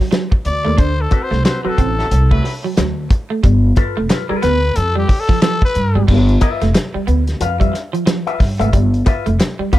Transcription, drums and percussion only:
0.12 snare, closed hi-hat
0.32 kick
0.45 closed hi-hat
0.78 kick, closed hi-hat
1.11 kick, closed hi-hat
1.32 snare
1.45 snare, clap, closed hi-hat
1.78 kick, closed hi-hat
1.99 snare
2.11 closed hi-hat
2.31 kick
2.44 snare, open hi-hat
2.77 snare, clap, closed hi-hat
3.10 kick, closed hi-hat
3.44 kick, closed hi-hat
3.76 kick, closed hi-hat
4.10 snare, clap, closed hi-hat
4.43 snare, closed hi-hat
4.76 closed hi-hat
5.09 kick, open hi-hat
5.29 kick, snare
5.42 snare, clap, closed hi-hat
5.62 kick
5.75 closed hi-hat
6.08 kick, crash
6.29 closed hi-hat
6.41 kick, clap, closed hi-hat
6.61 snare, closed hi-hat
6.75 snare, clap, closed hi-hat
7.08 closed hi-hat
7.27 snare, closed hi-hat
7.41 closed hi-hat
7.61 kick, closed hi-hat
7.74 snare, closed hi-hat
7.94 closed hi-hat
8.07 snare, clap, closed hi-hat
8.27 closed hi-hat
8.40 kick, snare, open hi-hat
8.61 closed hi-hat
8.73 kick, closed hi-hat
8.94 closed hi-hat
9.06 kick, clap, closed hi-hat
9.26 closed hi-hat
9.40 snare, clap, closed hi-hat
9.73 kick, snare, closed hi-hat

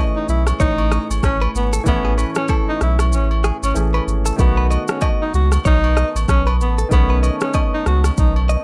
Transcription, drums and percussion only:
0.29 shaker
0.47 cross-stick, high agogo, shaker
0.60 kick, shaker
0.78 high agogo
0.92 cross-stick, shaker
1.11 high agogo, shaker
1.23 kick, cross-stick, low woodblock, shaker
1.42 high agogo
1.55 shaker
1.73 shaker
1.86 kick, high agogo, shaker
2.18 high agogo, shaker
2.35 cross-stick, shaker
2.48 kick, high agogo, low woodblock, shaker
2.81 cross-stick, shaker
2.99 cross-stick, high agogo, shaker
3.13 shaker
3.31 high agogo
3.44 cross-stick, shaker
3.63 high agogo, shaker
3.76 low woodblock, shaker
3.94 high agogo
4.08 shaker
4.26 shaker
4.39 kick, high agogo, shaker
4.71 high agogo, shaker
4.88 cross-stick, shaker
5.01 kick, high agogo, low woodblock, shaker
5.34 shaker
5.52 cross-stick, high agogo, shaker
5.65 kick, shaker
5.84 high agogo
5.97 cross-stick, shaker
6.16 high agogo, shaker
6.28 kick, cross-stick, low woodblock, shaker
6.47 high agogo
6.61 shaker
6.78 shaker
6.91 kick, high agogo, shaker
7.23 high agogo, shaker
7.41 cross-stick, shaker
7.54 kick, high agogo, low woodblock, shaker
7.86 cross-stick, shaker
8.04 cross-stick, high agogo, shaker
8.18 kick, shaker
8.36 high agogo
8.49 shaker

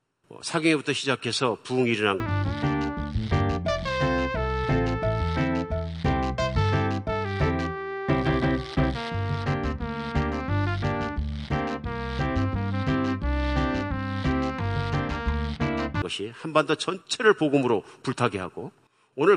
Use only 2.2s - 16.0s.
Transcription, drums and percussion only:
2.29 long guiro
2.47 low conga
2.63 high conga, short guiro
2.81 short guiro
2.99 long guiro
3.32 high conga, low conga, short guiro
3.49 short guiro
3.66 cowbell, long guiro
4.00 cowbell, high conga, short guiro
4.18 short guiro
4.35 cowbell, long guiro
4.68 cowbell, high conga, low timbale, short guiro
4.86 short guiro
5.03 cowbell, long guiro
5.37 cowbell, high conga, short guiro
5.55 short guiro
5.71 cowbell, long guiro
6.04 cowbell, high conga, low conga, low timbale, short guiro
6.23 short guiro
6.38 cowbell, long guiro
6.56 high conga
6.73 cowbell, high conga, short guiro
6.91 short guiro
7.07 cowbell, long guiro
7.40 cowbell, high conga, low timbale, short guiro
7.59 short guiro
8.09 high conga, high timbale, long guiro
8.26 high conga, high timbale, long guiro
8.43 high conga, high timbale, long guiro
8.77 high conga, high timbale, long guiro
9.12 long guiro
9.30 high conga
9.47 high conga, short guiro
9.64 short guiro
9.81 long guiro
10.15 high conga, short guiro
10.32 short guiro
10.50 long guiro
10.83 high conga, short guiro
11.01 short guiro
11.17 long guiro
11.50 high conga, short guiro
11.67 short guiro
11.84 long guiro
12.19 high conga, short guiro
12.36 short guiro
12.52 long guiro
12.87 high conga, short guiro
13.04 short guiro
13.22 long guiro
13.56 high conga, short guiro
13.75 short guiro
13.91 long guiro
14.24 high conga, short guiro
14.42 short guiro
14.58 high timbale, long guiro
14.75 high conga
14.92 high conga, high timbale, short guiro
15.09 high timbale, short guiro
15.26 high timbale, long guiro
15.61 high conga, high timbale, short guiro
15.77 high timbale, short guiro
15.94 high timbale, long guiro

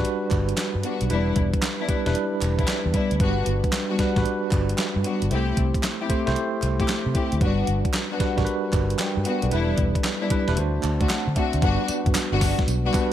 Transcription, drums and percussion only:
0.05 closed hi-hat
0.31 kick, clap, closed hi-hat
0.49 closed hi-hat
0.57 snare, clap, closed hi-hat
0.83 closed hi-hat
1.01 closed hi-hat
1.10 closed hi-hat
1.36 kick, closed hi-hat
1.54 kick, closed hi-hat
1.62 snare, clap, closed hi-hat
1.89 kick, closed hi-hat
2.06 snare, closed hi-hat
2.15 closed hi-hat
2.41 clap, closed hi-hat
2.59 kick, closed hi-hat
2.67 snare, clap, closed hi-hat
2.94 kick, closed hi-hat
3.11 closed hi-hat
3.20 kick, closed hi-hat
3.46 closed hi-hat
3.64 kick, closed hi-hat
3.72 snare, clap, closed hi-hat
3.99 kick, snare, closed hi-hat
4.16 kick, snare, closed hi-hat
4.26 closed hi-hat
4.51 kick, clap, closed hi-hat
4.69 closed hi-hat
4.78 snare, clap, closed hi-hat
5.04 closed hi-hat
5.22 closed hi-hat
5.31 closed hi-hat
5.57 kick, closed hi-hat
5.74 kick, closed hi-hat
5.83 snare, clap, closed hi-hat
6.10 kick, closed hi-hat
6.27 snare, closed hi-hat
6.36 closed hi-hat
6.62 clap, closed hi-hat
6.80 kick, closed hi-hat
6.88 snare, clap, closed hi-hat
7.15 kick, closed hi-hat
7.32 closed hi-hat
7.41 kick, closed hi-hat
7.67 closed hi-hat
7.85 kick, closed hi-hat
7.94 snare, clap, closed hi-hat
8.20 kick, snare, closed hi-hat
8.37 kick, snare, closed hi-hat
8.47 closed hi-hat
8.73 kick, clap, closed hi-hat
8.90 closed hi-hat
8.99 snare, clap, closed hi-hat
9.25 closed hi-hat
9.42 closed hi-hat
9.51 closed hi-hat
9.78 kick, closed hi-hat
9.95 kick, closed hi-hat
10.04 snare, clap, closed hi-hat
10.30 kick, closed hi-hat
10.48 snare, closed hi-hat
10.57 closed hi-hat
10.83 clap, closed hi-hat
11.01 kick, closed hi-hat
11.09 snare, clap, closed hi-hat
11.36 kick, closed hi-hat
11.53 closed hi-hat
11.62 kick, closed hi-hat
11.88 closed hi-hat, tambourine
12.06 kick, closed hi-hat
12.15 snare, clap, closed hi-hat, tambourine
12.41 kick, snare, open hi-hat, tambourine
12.59 kick, snare, closed hi-hat
12.68 closed hi-hat, tambourine
12.94 kick, clap, closed hi-hat, tambourine

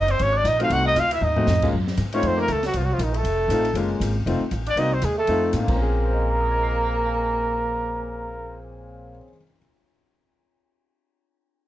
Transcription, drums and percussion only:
0.08 ride
0.19 ride
0.45 hi-hat pedal, ride
0.60 ride
0.71 ride
0.96 hi-hat pedal, ride
1.11 ride
1.22 floor tom
1.37 floor tom
1.47 snare, hi-hat pedal
1.62 kick, crash
1.87 snare
1.97 hi-hat pedal, ride
2.12 ride
2.23 ride
2.48 hi-hat pedal, ride
2.63 snare, ride
2.74 ride
2.99 hi-hat pedal, ride
3.14 ride
3.25 ride
3.50 hi-hat pedal, ride
3.65 ride
3.75 ride
4.01 hi-hat pedal, ride
4.27 ride
4.51 hi-hat pedal, ride
4.66 ride
4.77 ride
5.02 hi-hat pedal, ride
5.27 ride
5.53 hi-hat pedal, ride
5.68 kick, crash

